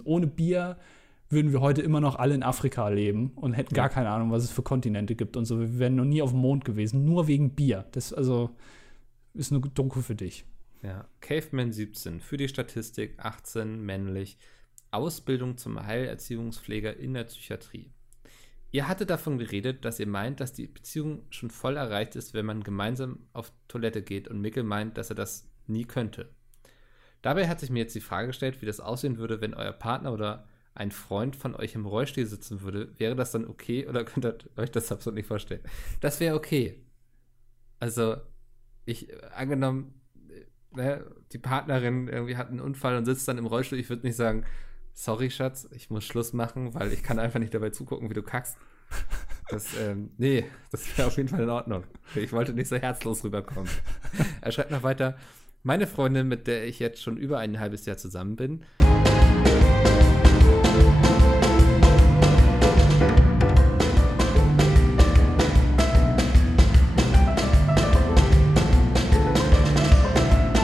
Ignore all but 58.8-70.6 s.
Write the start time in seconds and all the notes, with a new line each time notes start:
58.82 G#1 G#2 C4 D#4 G#4, kick, closed hi-hat
59.05 G#3 C4 D#4 G4 G#4 C5, snare, closed hi-hat
59.22 A#1, kick, closed hi-hat
59.45 C2 G#3 C4 D#4 G4 A#4, snare, closed hi-hat
59.61 G#1 D#4 G4 C5, kick, closed hi-hat
59.84 G#3 C4 D#4 G4 C5, snare, closed hi-hat
60.01 D#1, kick, closed hi-hat
60.24 E1 G#3 C4 D#4 G4 C5, kick, snare, closed hi-hat
60.40 F1 C4 E4 A4, kick, closed hi-hat
60.64 A3 C4 E4 F4 C5, snare, closed hi-hat
60.71 C4 E4 A4
60.80 G1, kick, closed hi-hat
61.03 A1 A3 C4 E4 F4 C5, snare, closed hi-hat
61.19 C2 E4 A4 C5, kick, closed hi-hat
61.42 A3 C4 E4 F4 A4, snare, closed hi-hat
61.59 E1 C5, kick, closed hi-hat
61.82 G1 A3 C4 D4 E4 F4 B4 C5, kick, snare, closed hi-hat
61.98 G1 G2, kick, closed hi-hat
62.22 G3 B3 D4 F4 B4, snare, closed hi-hat
62.38 B1, kick, closed hi-hat
62.61 A1 G3 B3 D4 F4 B4, snare, closed hi-hat
62.77 G1, kick, snare
62.89 snare
63.00 D2 G3 B3 D4 F4 B4
63.09 high tom
63.17 A#1, kick, mid tom
63.41 B1 G3 B3 D4 F4 B4, floor tom
63.49 floor tom
63.56 C2 D3 E3 B3 C5, kick, closed hi-hat
63.80 E2 B4, snare, closed hi-hat
63.97 A1 D5, kick, closed hi-hat
64.19 C5, snare, closed hi-hat
64.35 G1 D3 E3 B3 A4, kick, closed hi-hat
64.59 G4, snare, closed hi-hat
64.76 B1, kick, closed hi-hat
64.98 D#2 D5, kick, snare, closed hi-hat
65.15 E2 D3 G#3 B3, kick, closed hi-hat
65.39 D2 B4, snare, closed hi-hat
65.55 C2, kick, closed hi-hat
65.78 E5, snare, closed hi-hat
65.95 B1 D3 G#3 B3, kick, closed hi-hat
66.18 snare, closed hi-hat
66.35 E2, kick, closed hi-hat
66.58 G#1, kick, snare, closed hi-hat
66.74 A1, kick, closed hi-hat
66.96 B1 C3 G3 B3, snare, closed hi-hat
67.14 C2 G5, kick, closed hi-hat
67.27 E5
67.37 snare, closed hi-hat
67.43 D5
67.53 G1, kick, closed hi-hat
67.68 E5
67.77 A1, snare, closed hi-hat
67.83 D5
67.93 E2 C3 G3 B3 C5, kick, closed hi-hat
68.08 A4
68.17 F#1, kick, snare, closed hi-hat
68.21 G4
68.32 G1, kick, closed hi-hat
68.56 A1 F3 A3 B3, snare, closed hi-hat
68.73 B1, kick, closed hi-hat
68.95 snare, closed hi-hat
69.12 D2 F3 A3 B3 A4, kick, closed hi-hat
69.27 B4
69.35 snare, closed hi-hat
69.40 C5
69.52 D2 D5, kick, snare
69.64 snare
69.76 E5, snare
69.83 snare
69.92 C2 D5, kick, splash
70.03 C5 D5
70.14 B1 D3 E3 B3 E5, snare, closed hi-hat
70.31 A1 E5, kick, closed hi-hat
70.55 A5, snare, closed hi-hat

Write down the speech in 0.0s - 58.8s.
Ohne Bier würden wir heute immer noch alle in Afrika leben und hätten gar keine Ahnung, was es für Kontinente gibt und so. Wir wären noch nie auf dem Mond gewesen, nur wegen Bier. Das also ist eine Doku für dich. Ja, Caveman 17, für die Statistik 18, männlich, Ausbildung zum Heilerziehungspfleger in der Psychiatrie. Ihr hattet davon geredet, dass ihr meint, dass die Beziehung schon voll erreicht ist, wenn man gemeinsam auf Toilette geht und Mikkel meint, dass er das nie könnte. Dabei hat sich mir jetzt die Frage gestellt, wie das aussehen würde, wenn euer Partner oder ein Freund von euch im Rollstuhl sitzen würde. Wäre das dann okay oder könnt ihr euch das absolut nicht vorstellen? Das wäre okay. Also, ich, äh, angenommen, äh, ne, die Partnerin irgendwie hat einen Unfall und sitzt dann im Rollstuhl, ich würde nicht sagen, sorry, Schatz, ich muss Schluss machen, weil ich kann einfach nicht dabei zugucken, wie du kackst. Das, ähm, nee, das wäre auf jeden Fall in Ordnung. Ich wollte nicht so herzlos rüberkommen. Er schreibt noch weiter, meine Freundin, mit der ich jetzt schon über ein halbes Jahr zusammen bin,